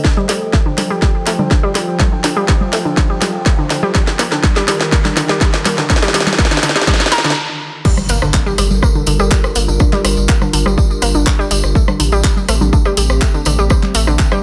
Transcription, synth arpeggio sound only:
0.05 D3
0.17 G3
0.29 G3
0.53 A3
0.66 D3
0.78 D3
0.90 G3
1.02 G3
1.26 A3
1.39 D3
1.51 D3
1.63 G3
1.75 G3
1.99 A3
2.12 D3
2.24 D3
2.36 G3
2.48 G3
2.73 A3
2.85 D3
2.97 D3
3.10 G3
3.22 G3
3.46 A3
3.58 D3
3.70 D3
3.83 G3
3.95 G3
4.19 A#3
4.32 D3
4.44 D3
4.56 G3
4.68 G3
4.92 A#3
5.05 D3
5.17 D3
5.29 G3
5.41 G3
5.66 A#3
5.78 D3
5.90 D3
6.02 G3
6.14 G3
6.39 A#3
6.51 D3
6.63 D3
6.76 G3
6.88 G3
7.12 A#4
7.25 D3
7.85 G3
8.10 A#3
8.22 D3
8.34 D3
8.46 G3
8.58 G3
8.83 A#3
8.95 D3
9.07 D3
9.20 G3
9.31 G3
9.56 A#3
9.68 D3
9.80 D3
9.93 G3
10.04 G3
10.29 A#3
10.42 D3
10.53 D3
10.66 G3
10.78 G3
11.02 A#3
11.15 D3
11.27 D3
11.39 G3
11.51 G3
11.75 A3
11.88 D3
12.00 D3
12.12 G3
12.24 G3
12.49 A3
12.61 D3
12.73 D3
12.86 G3
12.97 G3
13.22 A3
13.34 D3
13.46 D3
13.59 G3
13.70 G3
13.95 A3
14.07 D3
14.19 D3
14.32 G3

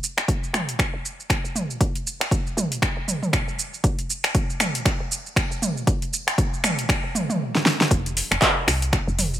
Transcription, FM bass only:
0.17 F1
0.53 C2
0.94 F1
1.44 F1
2.20 F1
2.57 C2
2.97 F1
3.48 F1
4.24 D#1
4.61 A#1
5.00 D#1
5.51 D#1
6.27 D#1
6.64 A#1
7.04 D#1
7.91 F1
8.31 F1
8.67 C2
9.07 F1

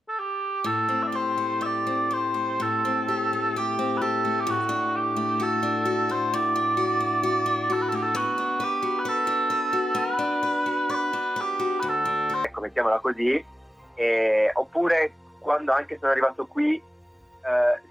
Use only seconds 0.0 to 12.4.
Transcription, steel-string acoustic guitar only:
0.64 A2
0.89 C4
1.12 G4
1.38 A3
1.61 G4
1.87 C4
2.11 G4
2.34 A3
2.60 A2
2.85 C4
3.08 G4
3.33 A3
3.56 G4
3.79 C4
4.02 G4
4.25 A3
4.47 A2
4.69 D4
5.16 A3
5.40 F#4
5.63 D4
5.85 F#4
6.09 A3
6.34 A2
6.56 D4
6.77 F#4
7.00 A3
7.23 F#4
7.46 D4
7.70 F#4
7.92 A3
8.15 B3
8.38 D4
8.60 B4
8.82 F#4
9.05 B4
9.27 D4
9.50 B4
9.73 F#4
9.95 B3
10.19 D4
10.43 B4
10.66 F#4
10.89 B4
11.13 D4
11.36 B4
11.59 F#4
11.82 D2
12.05 D4
12.29 F#4

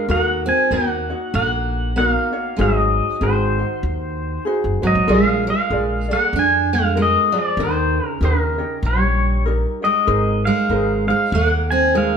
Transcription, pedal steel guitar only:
0.11 F#5
0.49 G#5
0.74 F#5
1.35 F#5
1.98 F#5
2.09 F5
2.61 D#5
3.23 C5
4.87 D#5
5.13 F5
5.50 F5
6.13 F#5
6.39 G#5
6.75 F5
7.02 D#5
7.39 D5
7.63 C5
8.06 A#4
8.25 A#4
8.87 C#5
9.84 D#5
10.45 F5
11.08 F5
11.34 F#5
11.71 G#5
11.97 F5

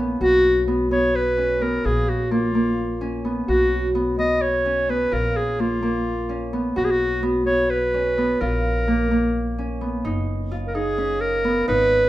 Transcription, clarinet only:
0.21 F#4
0.92 C#5
1.16 B4
1.63 A#4
1.86 G#4
2.09 F#4
2.32 F4
3.48 F#4
4.19 D#5
4.42 C#5
4.90 B4
5.13 A#4
5.37 G#4
5.61 F4
6.77 F#4
6.85 G#4
6.91 F#4
7.46 C#5
7.70 B4
8.41 A#4
10.67 A#4
10.75 G#4
11.21 A#4
11.68 B4

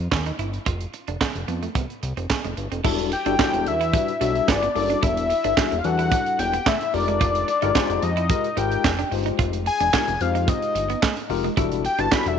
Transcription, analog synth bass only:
0.12 D#2
0.39 G1
0.66 F1
1.08 F1
1.35 F1
1.48 F2
1.75 C2
2.03 C2
2.17 F1
2.45 F1
2.58 G1
2.72 F1
2.84 E1
3.26 G1
3.54 E1
3.66 E2
4.21 B1
4.48 G1
4.76 F#1
5.03 E1
5.45 G1
5.72 E1
5.85 E2
6.39 E1
6.94 F1
7.63 G1
7.90 F1
8.03 F2
8.57 G#1
8.84 F1
9.12 G1
9.39 F1
9.81 E1
10.08 F1
10.21 F2
10.75 G1
11.30 F1
11.57 E1
11.99 G1
12.26 E1

